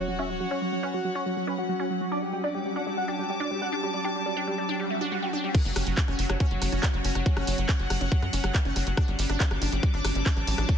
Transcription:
Already playing: F#3 C#4 F#4 C#5 F#5, sub drop
0.08 F#3 F#4
0.19 C#4 E5
0.30 F#3 F#4
0.40 F#3 F#4
0.51 C#4 C#5
0.62 F#3 F#4
0.72 F#3 F#4
0.83 C#4 B4
0.94 F#3 F#4
1.05 F#3 F#4
1.15 C#4 C#5
1.26 F#3 F#4
1.37 F#3 F#4
1.47 C#4 B4
1.58 F#3 F#4
1.69 F#3 F#4
1.79 C#4 F#4
1.90 F#3 F#4
2.01 F#3 F#4
2.12 D4 D5
2.22 G3 G4
2.33 G3 G4
2.44 D4 D5 D6
2.55 G3 G4
2.65 G3 G4
2.75 D4 F#5 A5
2.87 G3 G4
2.97 G3 F#5
3.08 D4 G4
3.19 G3 G4
3.29 G3 G4
3.40 D4 D5
3.51 G3 G4
3.62 G3 F#5
3.72 D4 G4
3.83 G3 G4
3.94 G3 D5
4.04 D4 G4
4.15 G3 G4
4.26 G3 D5
4.37 D4 G4
4.47 G3 G4
4.58 G3 D5
4.69 D4 G4, swell
4.80 G3 G4
4.90 G3 E5
5.01 D4 G4
5.12 G3 F#5
5.22 G3 G4
5.33 D4 G4
5.44 G3 G4
5.55 F#3 A#3 C#4 F#4, kick, cross-stick, closed hi-hat, crash
5.65 F#1 F#3 A#3, closed hi-hat
5.76 F#1 C#4 C#5, cross-stick, open hi-hat
5.87 F#1 F#3, closed hi-hat
5.97 F#3, kick, clap, closed hi-hat
6.08 F#1 C#4, cross-stick, closed hi-hat
6.19 F#1 F#3, open hi-hat
6.30 F#1 F#3 C#4, cross-stick, closed hi-hat
6.40 C#4, kick, closed hi-hat
6.51 F#1 F#3, closed hi-hat
6.62 F#1 F#3, cross-stick, open hi-hat
6.72 F#1 C#4, closed hi-hat
6.83 kick, cross-stick, clap, closed hi-hat
6.94 F#1 F#3, closed hi-hat
7.05 F#1 C#4, open hi-hat
7.09 F#5
7.15 F#1 F#3, cross-stick, closed hi-hat
7.26 F#3 C#4, kick, closed hi-hat
7.37 F#1 C#4, cross-stick, closed hi-hat
7.47 F#1 F#3, open hi-hat
7.58 F#1 F#3, closed hi-hat
7.69 C#4, kick, cross-stick, clap, closed hi-hat
7.79 F#1 F#3, closed hi-hat
7.90 F#1 F#3, cross-stick, open hi-hat
8.01 F#1 C#4, closed hi-hat
8.12 F#3, kick, closed hi-hat
8.22 F#2 F#3, cross-stick, closed hi-hat
8.33 F#1 C#4, open hi-hat
8.44 F#1 F#3, cross-stick, closed hi-hat
8.55 F#3, kick, clap, closed hi-hat
8.65 F#1 C#4, closed hi-hat
8.76 F#1 F#3, cross-stick, open hi-hat
8.87 F#1 F#3, closed hi-hat
8.97 D4, kick, cross-stick, closed hi-hat
9.08 G1 G3, closed hi-hat
9.16 G1 G3 D6, open hi-hat
9.29 G1 D4, cross-stick, closed hi-hat
9.40 G3, kick, clap, closed hi-hat
9.51 G1 G3, cross-stick, closed hi-hat
9.62 G1 D4, open hi-hat
9.72 G1 G3, closed hi-hat
9.83 G3, kick, cross-stick, closed hi-hat
9.94 G1 D4, closed hi-hat
10.01 G1 G3 A5, cross-stick, open hi-hat
10.15 G1 G3, closed hi-hat
10.26 D4, kick, clap, closed hi-hat
10.37 A1 G3, cross-stick, closed hi-hat
10.47 A1 G3, open hi-hat
10.58 A1 D4, cross-stick, closed hi-hat
10.69 G3, kick, closed hi-hat

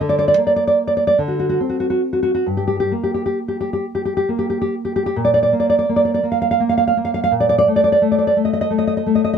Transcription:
0.01 D3
0.09 D5
0.19 D5
0.28 D5
0.38 A#3
0.47 D5
0.56 D5
0.67 D5
0.87 D5
0.97 D5
1.07 D5
1.19 D3
1.28 F#4
1.39 F#4
1.49 F#4
1.60 C4
1.69 F#4
1.80 F#4
1.90 F#4
2.13 F#4
2.23 F#4
2.35 F#4
2.46 G2
2.57 G4
2.67 G4
2.80 G4
2.92 A#3
3.03 G4
3.14 G4
3.26 G4
3.48 G4
3.61 G4
3.73 G4
3.95 G4
4.05 G4
4.17 G4
4.29 A#3
4.39 G4
4.50 G4
4.62 G4
4.85 G4
4.96 G4
5.06 G4
5.16 A#2
5.25 D5
5.34 D5
5.43 D5
5.53 A#3
5.60 D5
5.70 D5
5.79 D5
5.89 A#3
5.96 D5
6.05 D5
6.14 D5
6.23 A#3
6.32 F5
6.42 F5
6.51 F5
6.60 A#3
6.69 F5
6.78 F5
6.87 F5
6.97 A#3
7.05 F5
7.14 F5
7.24 F5
7.31 A#2
7.40 D5
7.49 D5
7.58 D5
7.68 A3
7.76 D5
7.84 D5
7.92 D5
8.02 A3
8.12 D5
8.18 D5
8.27 D5
8.37 A3
8.45 D#5
8.53 D#5
8.61 D#5
8.70 A3
8.78 D#5
8.87 D#5
8.97 D#5
9.06 A3
9.15 D#5
9.24 D#5
9.33 D#5

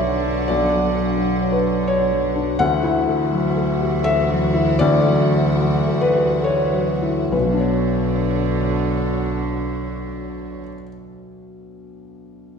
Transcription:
Already playing: B1 D3 F#3 D4 F#4 B4 C#5 E5 F#5
0.03 F#3
0.26 D4
0.48 B1 D5
0.73 F#3
0.95 D5
1.17 F#3
1.42 C#5
1.52 B4
1.66 B4
1.87 C#5
2.12 F#3
2.36 D4
2.59 D2 E3 E4 F#4 F#5
2.83 E4
3.07 A4
3.31 F#3
3.56 A4
3.80 G4
4.04 A4 E5
4.30 F#3
4.54 E4
4.79 D2 D5
5.07 F#3
5.34 A4
5.60 F#3
5.87 A4
6.01 B4
6.15 G4
6.43 A4 C#5
6.72 F#3
7.02 E4
7.32 B1 D4 F#4 B4 C#5
7.36 B2 D3
7.45 F#3
7.53 D4
7.59 C#5

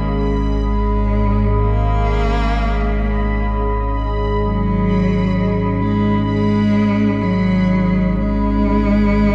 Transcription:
Already playing: G#1 G#2 A#3 C#4 G#4 D#5 B5
0.65 G#3
1.59 A#3
4.42 F#3
5.82 G#3
6.28 G#3
7.22 F#3
8.17 G#3

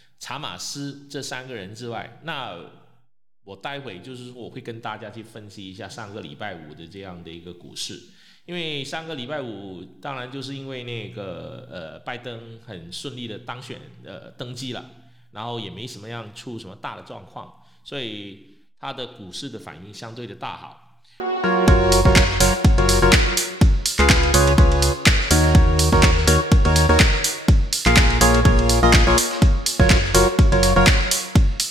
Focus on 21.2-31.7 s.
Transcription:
Already playing: swell
21.44 F#3 F4 F#4 A#4 C#5
21.68 F#1 F#3 F4 F#4 A#4 C#5, kick, ride
21.92 open hi-hat, ride
22.05 F#1 F#3 F4 F#4 A#4 C#5, kick, snare
22.16 kick, snare, clap, ride
22.30 snare
22.40 F#1 F#3 F4 F#4 A#4 C#5, snare, open hi-hat, ride
22.65 kick, ride
22.78 F#1 F#3 F4 F#4 A#4 C#5, ride
22.89 snare, open hi-hat, ride
23.02 F#1 F#3 F4 F#4 A#4 C#5
23.13 kick, snare, clap, ride
23.26 snare
23.37 open hi-hat, ride
23.61 kick, ride
23.86 open hi-hat, ride
23.99 C#2 C#3 F4 G#4 B4 F5, clap, ride
24.10 kick, snare, clap, ride
24.23 ride
24.34 C#2 C#3 F4 G#4 B4 C#5, open hi-hat, ride
24.47 ride
24.58 C#2 C#3 F4 G#4 B4 C#5, kick, ride
24.72 ride
24.82 open hi-hat, ride
25.06 kick, snare, clap, ride
25.20 snare
25.31 D#2 D#3 D#4 F#4 A#4 C#5, open hi-hat, ride
25.44 snare
25.55 kick, ride
25.79 open hi-hat, ride
25.92 D#2 D#3 D#4 F#4 A#4 C#5, kick, snare
26.03 kick, snare, clap, ride
26.17 snare
26.27 D#2 D#3 D#4 F#4 A#4 C#5, snare, open hi-hat, ride
26.52 kick, ride
26.65 D#2 D#3 D#4 F#4 A#4 C#5, ride
26.76 snare, open hi-hat, ride
26.89 D#2 D#3 D#4 F#4 A#4 C#5
27.00 kick, snare, clap, ride
27.14 snare
27.24 open hi-hat, ride
27.48 kick, ride
27.73 open hi-hat, ride
27.86 A#1 A#3 F4 G#4 A#4 F5, clap, ride
27.97 kick, snare, clap, ride
28.10 ride
28.21 A#1 A#3 F4 G#4 A#4 C#5, open hi-hat, ride
28.34 ride
28.45 A#1 A#3 F4 G#4 A#4 C#5, kick, ride
28.59 ride
28.69 open hi-hat, ride
28.83 A#1 A#3 F4 G#4 A#4 D#5
28.93 kick, snare, clap, ride
29.07 A#1 A#3 F4 G#4 A#4 C#5, snare
29.18 open hi-hat, ride
29.31 snare
29.42 kick, ride
29.66 open hi-hat, ride
29.79 F#1 F#3 F4 F#4 A#4 C#5, kick, snare
29.90 kick, snare, clap, ride
30.04 snare
30.14 F#1 F#3 F4 F#4 A#4 C#5, snare, open hi-hat, ride
30.39 kick, ride
30.52 F#1 F#3 F4 F#4 A#4 C#5, ride
30.63 snare, open hi-hat, ride
30.76 F#1 F#3 F4 F#4 A#4 C#5
30.87 kick, snare, clap, ride
31.01 snare
31.11 open hi-hat, ride
31.35 kick, ride
31.60 open hi-hat, ride

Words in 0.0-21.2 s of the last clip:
查马斯这三个人之外，那。我待会就是说，我会跟大家去分析一下上个礼拜五的这样的一个股市，因为上个礼拜五，当然就是因为那个呃，拜登很顺利的当选呃登基了，然后也没什么样出什么大的状况，所以他的股市的反应相对的大好。